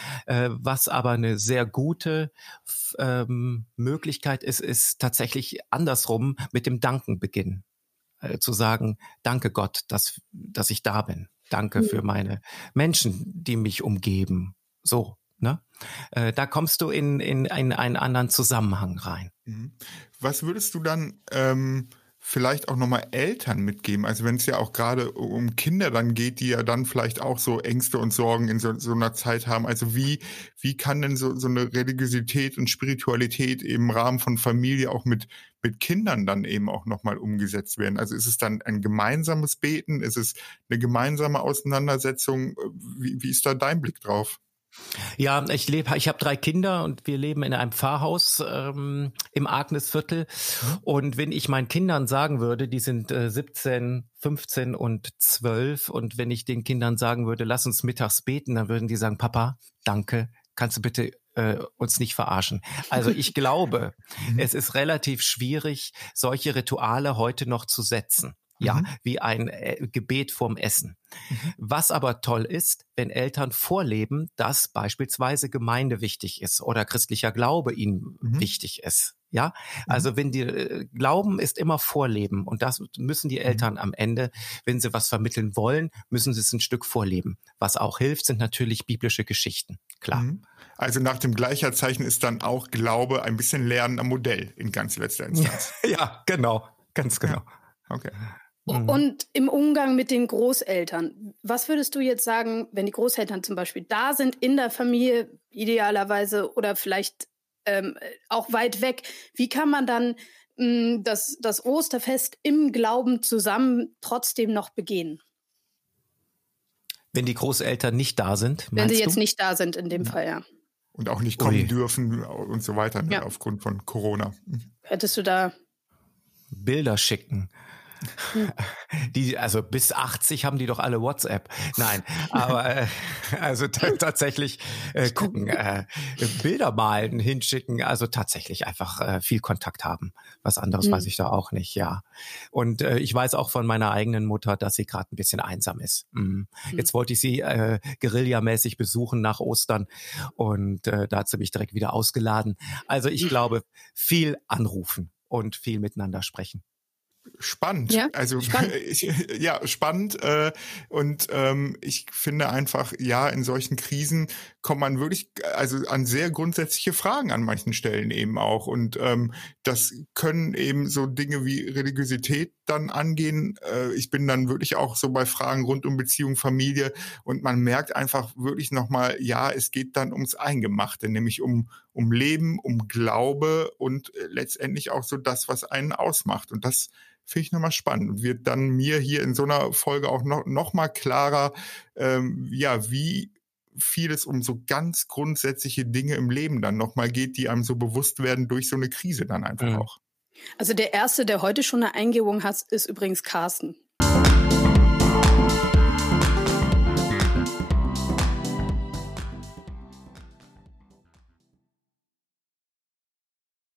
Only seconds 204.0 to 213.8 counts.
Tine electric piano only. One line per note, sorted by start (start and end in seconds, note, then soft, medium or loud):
204.15 204.48 D3 medium
204.15 204.48 F3 medium
204.15 204.48 A3 medium
204.15 204.48 C4 medium
204.15 204.48 F4 loud
204.50 204.97 D3 medium
204.50 204.97 F3 medium
204.50 204.97 A3 medium
204.50 204.98 C4 medium
204.50 204.98 E4 medium
204.99 205.08 D3 medium
204.99 205.08 F3 medium
204.99 205.09 A3 medium
204.99 205.09 C4 medium
204.99 205.09 F4 medium
205.38 205.45 D3 medium
205.38 205.45 F3 medium
205.38 205.45 A3 medium
205.38 205.45 C4 medium
205.38 205.45 F4 medium
206.12 206.45 D3 medium
206.12 206.45 F3 medium
206.12 206.45 A3 medium
206.12 206.45 C4 medium
206.12 206.45 F4 loud
206.47 206.94 D3 medium
206.47 206.94 F3 medium
206.47 206.94 A3 medium
206.47 206.94 C4 medium
206.47 206.94 E4 medium
206.96 207.05 D3 medium
206.96 207.05 F3 medium
206.96 207.05 A3 medium
206.96 207.06 C4 medium
206.96 207.06 F4 medium
207.35 207.42 D3 medium
207.35 207.42 F3 medium
207.35 207.42 A3 medium
207.35 207.42 C4 medium
207.35 207.42 F4 medium
208.08 208.41 C3 medium
208.08 208.41 E3 medium
208.08 208.42 G3 medium
208.08 208.42 B3 medium
208.08 208.42 E4 medium
208.44 208.91 C3 medium
208.44 208.91 E3 medium
208.44 208.91 G3 medium
208.44 208.91 B3 medium
208.44 208.91 D4 medium
208.93 209.02 C3 medium
208.93 209.02 E3 medium
208.93 209.02 G3 medium
208.93 209.02 B3 medium
208.93 209.03 E4 medium
209.32 209.39 C3 medium
209.32 209.39 E3 medium
209.32 209.39 G3 medium
209.32 209.39 B3 medium
209.32 209.39 E4 medium
210.06 210.38 C3 medium
210.06 210.39 E3 medium
210.06 210.39 G3 medium
210.06 210.39 B3 medium
210.06 210.39 E4 medium
210.41 210.87 C3 medium
210.41 210.88 E3 medium
210.41 210.88 G3 medium
210.41 210.88 B3 medium
210.41 210.88 D4 medium
210.90 210.99 C3 medium
210.90 210.99 E3 medium
210.90 210.99 G3 medium
210.90 210.99 B3 medium
210.90 210.99 E4 loud
211.39 211.63 C3 medium
211.39 211.63 E3 medium
211.39 211.63 G3 medium
211.39 211.63 B3 medium
211.39 211.63 E4 medium